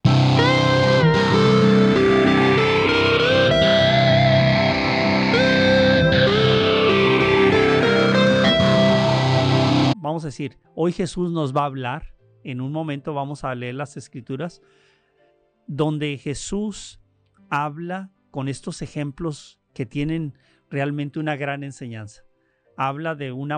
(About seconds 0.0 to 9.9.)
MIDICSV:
0, 0, Header, 1, 5, 480
1, 0, Start_track
1, 0, Key_signature, 0, "major"
1, 0, Tempo, 621118
1, 46, Time_signature, 4, 2, 24, 8
1, 7680, End_track
2, 0, Start_track
2, 0, Title_t, "Electric slide guitar"
2, 0, Program_c, 0, 29
2, 300, Note_on_c, 0, 72, 82
2, 818, Note_off_c, 0, 72, 0
2, 818, Note_on_c, 0, 70, 82
2, 1034, Note_off_c, 0, 70, 0
2, 1036, Note_on_c, 0, 69, 77
2, 1513, Note_on_c, 0, 67, 65
2, 1515, Note_off_c, 0, 69, 0
2, 1746, Note_off_c, 0, 67, 0
2, 1758, Note_on_c, 0, 67, 78
2, 1988, Note_off_c, 0, 67, 0
2, 1992, Note_on_c, 0, 69, 77
2, 2226, Note_off_c, 0, 69, 0
2, 2232, Note_on_c, 0, 70, 79
2, 2443, Note_off_c, 0, 70, 0
2, 2470, Note_on_c, 0, 72, 90
2, 2682, Note_off_c, 0, 72, 0
2, 2713, Note_on_c, 0, 76, 89
2, 3628, Note_off_c, 0, 76, 0
2, 4124, Note_on_c, 0, 72, 77
2, 4844, Note_on_c, 0, 69, 76
2, 4866, Note_off_c, 0, 72, 0
2, 5327, Note_on_c, 0, 67, 74
2, 5340, Note_off_c, 0, 69, 0
2, 5550, Note_off_c, 0, 67, 0
2, 5567, Note_on_c, 0, 67, 72
2, 5811, Note_off_c, 0, 67, 0
2, 5814, Note_on_c, 0, 69, 86
2, 6047, Note_off_c, 0, 69, 0
2, 6050, Note_on_c, 0, 70, 77
2, 6292, Note_off_c, 0, 70, 0
2, 6295, Note_on_c, 0, 72, 89
2, 6524, Note_on_c, 0, 76, 76
2, 6538, Note_off_c, 0, 72, 0
2, 7456, Note_off_c, 0, 76, 0
2, 7680, End_track
3, 0, Start_track
3, 0, Title_t, "Tonewheel organ"
3, 0, Program_c, 1, 16
3, 45, Note_on_c, 1, 60, 65
3, 46, Note_on_c, 1, 52, 61
3, 48, Note_on_c, 1, 55, 58
3, 51, Note_on_c, 1, 64, 70
3, 7680, Note_off_c, 1, 52, 0
3, 7680, Note_off_c, 1, 55, 0
3, 7680, Note_off_c, 1, 60, 0
3, 7680, Note_off_c, 1, 64, 0
3, 7680, End_track
4, 0, Start_track
4, 0, Title_t, "Distorted electric guitar"
4, 0, Program_c, 2, 30
4, 39, Note_on_c, 2, 36, 74
4, 48, Note_on_c, 2, 43, 83
4, 57, Note_on_c, 2, 48, 81
4, 274, Note_off_c, 2, 36, 0
4, 277, Note_on_c, 2, 36, 69
4, 278, Note_off_c, 2, 43, 0
4, 287, Note_on_c, 2, 43, 65
4, 292, Note_off_c, 2, 48, 0
4, 295, Note_on_c, 2, 48, 67
4, 633, Note_off_c, 2, 48, 0
4, 636, Note_on_c, 2, 48, 72
4, 645, Note_off_c, 2, 43, 0
4, 655, Note_on_c, 2, 43, 56
4, 754, Note_off_c, 2, 36, 0
4, 754, Note_off_c, 2, 43, 0
4, 762, Note_off_c, 2, 48, 0
4, 881, Note_on_c, 2, 48, 78
4, 899, Note_on_c, 2, 43, 59
4, 1002, Note_off_c, 2, 43, 0
4, 1003, Note_on_c, 2, 36, 78
4, 1011, Note_on_c, 2, 43, 103
4, 1018, Note_off_c, 2, 48, 0
4, 1021, Note_on_c, 2, 48, 96
4, 1122, Note_off_c, 2, 48, 0
4, 1125, Note_on_c, 2, 48, 62
4, 1134, Note_off_c, 2, 43, 0
4, 1143, Note_on_c, 2, 43, 60
4, 1241, Note_off_c, 2, 36, 0
4, 1242, Note_off_c, 2, 43, 0
4, 1244, Note_on_c, 2, 36, 67
4, 1251, Note_on_c, 2, 43, 65
4, 1257, Note_off_c, 2, 48, 0
4, 1260, Note_on_c, 2, 48, 66
4, 1483, Note_off_c, 2, 36, 0
4, 1486, Note_on_c, 2, 36, 77
4, 1488, Note_off_c, 2, 43, 0
4, 1497, Note_on_c, 2, 43, 78
4, 1500, Note_off_c, 2, 48, 0
4, 1503, Note_on_c, 2, 48, 97
4, 1598, Note_off_c, 2, 48, 0
4, 1601, Note_on_c, 2, 48, 64
4, 1609, Note_off_c, 2, 43, 0
4, 1618, Note_on_c, 2, 43, 60
4, 1719, Note_off_c, 2, 36, 0
4, 1720, Note_off_c, 2, 43, 0
4, 1722, Note_on_c, 2, 36, 67
4, 1729, Note_on_c, 2, 43, 68
4, 1736, Note_off_c, 2, 48, 0
4, 1739, Note_on_c, 2, 48, 75
4, 1836, Note_off_c, 2, 48, 0
4, 1839, Note_on_c, 2, 48, 60
4, 1848, Note_off_c, 2, 43, 0
4, 1858, Note_on_c, 2, 43, 51
4, 1957, Note_off_c, 2, 36, 0
4, 1960, Note_on_c, 2, 36, 92
4, 1961, Note_off_c, 2, 43, 0
4, 1970, Note_on_c, 2, 43, 81
4, 1974, Note_off_c, 2, 48, 0
4, 1977, Note_on_c, 2, 48, 87
4, 2190, Note_off_c, 2, 36, 0
4, 2193, Note_on_c, 2, 36, 63
4, 2194, Note_off_c, 2, 43, 0
4, 2203, Note_on_c, 2, 43, 62
4, 2209, Note_off_c, 2, 48, 0
4, 2212, Note_on_c, 2, 48, 75
4, 2556, Note_off_c, 2, 48, 0
4, 2559, Note_on_c, 2, 48, 72
4, 2566, Note_off_c, 2, 43, 0
4, 2576, Note_on_c, 2, 43, 55
4, 2678, Note_off_c, 2, 43, 0
4, 2683, Note_off_c, 2, 36, 0
4, 2687, Note_off_c, 2, 48, 0
4, 2798, Note_on_c, 2, 48, 83
4, 2817, Note_on_c, 2, 43, 59
4, 2922, Note_off_c, 2, 43, 0
4, 2924, Note_on_c, 2, 36, 87
4, 2932, Note_on_c, 2, 43, 101
4, 2938, Note_off_c, 2, 48, 0
4, 2941, Note_on_c, 2, 48, 98
4, 3038, Note_off_c, 2, 48, 0
4, 3041, Note_on_c, 2, 48, 61
4, 3050, Note_off_c, 2, 43, 0
4, 3060, Note_on_c, 2, 43, 51
4, 3156, Note_off_c, 2, 36, 0
4, 3159, Note_off_c, 2, 43, 0
4, 3159, Note_on_c, 2, 36, 67
4, 3168, Note_on_c, 2, 43, 65
4, 3174, Note_off_c, 2, 48, 0
4, 3177, Note_on_c, 2, 48, 70
4, 3391, Note_off_c, 2, 36, 0
4, 3394, Note_on_c, 2, 36, 85
4, 3397, Note_off_c, 2, 43, 0
4, 3406, Note_on_c, 2, 43, 86
4, 3412, Note_off_c, 2, 48, 0
4, 3415, Note_on_c, 2, 48, 81
4, 3521, Note_off_c, 2, 48, 0
4, 3524, Note_on_c, 2, 48, 60
4, 3532, Note_off_c, 2, 43, 0
4, 3541, Note_on_c, 2, 43, 55
4, 3639, Note_off_c, 2, 36, 0
4, 3642, Note_off_c, 2, 43, 0
4, 3643, Note_on_c, 2, 36, 65
4, 3651, Note_on_c, 2, 43, 76
4, 3656, Note_off_c, 2, 48, 0
4, 3659, Note_on_c, 2, 48, 78
4, 3763, Note_off_c, 2, 48, 0
4, 3766, Note_on_c, 2, 48, 76
4, 3776, Note_off_c, 2, 43, 0
4, 3785, Note_on_c, 2, 43, 55
4, 3879, Note_off_c, 2, 36, 0
4, 3882, Note_on_c, 2, 36, 90
4, 3884, Note_off_c, 2, 43, 0
4, 3893, Note_on_c, 2, 43, 85
4, 3898, Note_off_c, 2, 48, 0
4, 3901, Note_on_c, 2, 48, 96
4, 4120, Note_off_c, 2, 36, 0
4, 4123, Note_on_c, 2, 36, 62
4, 4125, Note_off_c, 2, 43, 0
4, 4134, Note_on_c, 2, 43, 69
4, 4141, Note_off_c, 2, 48, 0
4, 4144, Note_on_c, 2, 48, 79
4, 4486, Note_off_c, 2, 48, 0
4, 4489, Note_on_c, 2, 48, 73
4, 4495, Note_off_c, 2, 43, 0
4, 4504, Note_on_c, 2, 43, 56
4, 4603, Note_off_c, 2, 43, 0
4, 4607, Note_off_c, 2, 36, 0
4, 4613, Note_off_c, 2, 48, 0
4, 4730, Note_on_c, 2, 48, 91
4, 4746, Note_on_c, 2, 43, 62
4, 4844, Note_on_c, 2, 36, 93
4, 4845, Note_off_c, 2, 43, 0
4, 4854, Note_on_c, 2, 43, 100
4, 4860, Note_off_c, 2, 48, 0
4, 4863, Note_on_c, 2, 48, 107
4, 4963, Note_off_c, 2, 48, 0
4, 4966, Note_on_c, 2, 48, 62
4, 4973, Note_off_c, 2, 43, 0
4, 4982, Note_on_c, 2, 43, 57
4, 5084, Note_off_c, 2, 36, 0
4, 5087, Note_off_c, 2, 43, 0
4, 5087, Note_on_c, 2, 36, 69
4, 5096, Note_on_c, 2, 43, 68
4, 5102, Note_off_c, 2, 48, 0
4, 5105, Note_on_c, 2, 48, 74
4, 5322, Note_off_c, 2, 36, 0
4, 5325, Note_on_c, 2, 36, 84
4, 5327, Note_off_c, 2, 43, 0
4, 5336, Note_on_c, 2, 43, 93
4, 5339, Note_off_c, 2, 48, 0
4, 5342, Note_on_c, 2, 48, 94
4, 5447, Note_off_c, 2, 48, 0
4, 5450, Note_on_c, 2, 48, 57
4, 5458, Note_off_c, 2, 43, 0
4, 5467, Note_on_c, 2, 43, 57
4, 5566, Note_off_c, 2, 36, 0
4, 5569, Note_on_c, 2, 36, 71
4, 5571, Note_off_c, 2, 43, 0
4, 5580, Note_on_c, 2, 43, 64
4, 5583, Note_off_c, 2, 48, 0
4, 5586, Note_on_c, 2, 48, 73
4, 5684, Note_off_c, 2, 48, 0
4, 5688, Note_on_c, 2, 48, 75
4, 5697, Note_off_c, 2, 43, 0
4, 5706, Note_on_c, 2, 43, 52
4, 5801, Note_off_c, 2, 36, 0
4, 5802, Note_off_c, 2, 43, 0
4, 5804, Note_on_c, 2, 36, 79
4, 5812, Note_on_c, 2, 43, 84
4, 5820, Note_off_c, 2, 48, 0
4, 5823, Note_on_c, 2, 48, 101
4, 6041, Note_off_c, 2, 36, 0
4, 6044, Note_on_c, 2, 36, 68
4, 6046, Note_off_c, 2, 43, 0
4, 6056, Note_on_c, 2, 43, 63
4, 6060, Note_off_c, 2, 48, 0
4, 6063, Note_on_c, 2, 48, 73
4, 6404, Note_off_c, 2, 48, 0
4, 6407, Note_on_c, 2, 48, 70
4, 6416, Note_off_c, 2, 43, 0
4, 6425, Note_on_c, 2, 43, 53
4, 6519, Note_off_c, 2, 43, 0
4, 6527, Note_off_c, 2, 36, 0
4, 6532, Note_off_c, 2, 48, 0
4, 6644, Note_on_c, 2, 48, 87
4, 6660, Note_on_c, 2, 43, 65
4, 6765, Note_on_c, 2, 36, 92
4, 6767, Note_off_c, 2, 43, 0
4, 6776, Note_on_c, 2, 43, 91
4, 6778, Note_off_c, 2, 48, 0
4, 6781, Note_on_c, 2, 48, 87
4, 6890, Note_off_c, 2, 48, 0
4, 6893, Note_on_c, 2, 48, 61
4, 6898, Note_off_c, 2, 43, 0
4, 6908, Note_on_c, 2, 43, 53
4, 7003, Note_off_c, 2, 36, 0
4, 7006, Note_on_c, 2, 36, 58
4, 7007, Note_off_c, 2, 43, 0
4, 7016, Note_on_c, 2, 43, 62
4, 7022, Note_off_c, 2, 48, 0
4, 7025, Note_on_c, 2, 48, 74
4, 7246, Note_off_c, 2, 36, 0
4, 7249, Note_on_c, 2, 36, 89
4, 7251, Note_off_c, 2, 43, 0
4, 7260, Note_on_c, 2, 43, 94
4, 7263, Note_off_c, 2, 48, 0
4, 7267, Note_on_c, 2, 48, 95
4, 7360, Note_off_c, 2, 48, 0
4, 7363, Note_on_c, 2, 48, 65
4, 7371, Note_off_c, 2, 43, 0
4, 7380, Note_on_c, 2, 43, 51
4, 7478, Note_off_c, 2, 36, 0
4, 7482, Note_on_c, 2, 36, 65
4, 7486, Note_off_c, 2, 43, 0
4, 7495, Note_on_c, 2, 43, 74
4, 7497, Note_off_c, 2, 48, 0
4, 7500, Note_on_c, 2, 48, 68
4, 7600, Note_off_c, 2, 48, 0
4, 7603, Note_on_c, 2, 48, 62
4, 7615, Note_off_c, 2, 43, 0
4, 7624, Note_on_c, 2, 43, 54
4, 7680, Note_off_c, 2, 36, 0
4, 7680, Note_off_c, 2, 43, 0
4, 7680, Note_off_c, 2, 48, 0
4, 7680, End_track
5, 0, Start_track
5, 0, Title_t, "Muted distorted electric guitar strokes"
5, 757, Note_on_c, 9, 29, 44
5, 834, Note_off_c, 9, 29, 0
5, 2686, Note_on_c, 9, 29, 49
5, 2763, Note_off_c, 9, 29, 0
5, 4610, Note_on_c, 9, 29, 43
5, 4687, Note_off_c, 9, 29, 0
5, 6529, Note_on_c, 9, 29, 45
5, 6606, Note_off_c, 9, 29, 0
5, 7680, End_track
0, 0, End_of_file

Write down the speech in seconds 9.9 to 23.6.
vamos a decir, hoy Jesús nos va a hablar, en un momento vamos a leer las escrituras, donde Jesús habla con estos ejemplos que tienen realmente una gran enseñanza. Habla de una